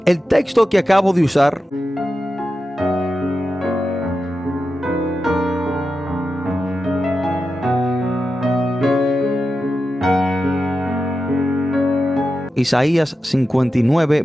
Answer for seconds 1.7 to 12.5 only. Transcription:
1.70 2.76 C#3 medium
1.97 2.78 G#3 soft
1.97 2.35 F5 medium
2.38 2.79 F4 soft
2.38 2.77 G#5 soft
2.78 3.99 F#2 medium
2.78 3.59 F#4 medium
2.78 3.64 D#5 medium
3.21 4.00 C#3 soft
3.61 4.02 A#3 soft
3.61 4.40 F4 medium
3.61 4.39 C#5 medium
4.02 5.21 F2 soft
4.44 5.23 C#3 soft
4.83 5.24 F3 soft
4.83 5.23 D#4 medium
4.83 5.26 B4 medium
5.24 6.05 F2 medium
5.24 6.81 D4 medium
5.24 6.80 A#4 medium
5.66 6.44 D3 soft
6.07 6.45 F2 soft
6.45 7.59 F#2 medium
6.84 7.60 C#3 soft
6.84 7.03 D#5 medium
7.04 7.22 E5 medium
7.23 7.62 E3 soft
7.23 7.60 G#5 medium
7.62 8.39 B2 medium
7.62 8.38 B3 medium
7.62 8.43 F#4 medium
8.01 8.79 F#3 soft
8.41 8.80 B2 medium
8.41 8.80 F#4 medium
8.41 8.84 D#5 medium
8.81 9.59 C#3 medium
8.81 10.00 F4 medium
8.81 10.07 C#5 medium
9.21 10.00 G#3 soft
9.61 10.01 C#3 soft
10.01 12.49 F#2 medium
10.01 11.26 A#4 medium
10.01 11.26 F#5 medium
10.43 11.27 C#3 soft
10.86 12.49 A#3 medium
11.28 12.15 C#3 medium
11.73 12.49 C#4 soft
11.73 12.14 C#5 medium
12.16 12.49 C#3 soft
12.16 12.49 G#5 medium

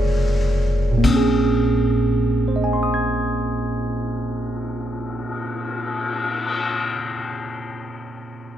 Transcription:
0.00 1.00 F1 medium
0.00 1.02 C#3 medium
0.00 1.03 G#3 soft
0.00 0.97 A#3 soft
0.00 1.07 F4 medium
0.00 1.06 G#4 medium
0.00 1.06 C#5 medium
0.00 1.06 D5 medium
0.92 5.15 A#2 medium
0.98 5.21 A#3 medium
1.04 5.23 A#1 medium
1.04 5.28 C4 medium
1.04 kick medium
1.04 crash medium
1.10 5.34 C#4 medium
1.16 5.40 G#4 medium
2.00 cymbal swell soft
2.48 6.68 C5 soft
2.56 6.76 D#5 soft
2.64 6.83 G#5 soft
2.73 6.93 C6 soft
2.83 7.02 D#6 soft
2.94 7.14 G#6 soft

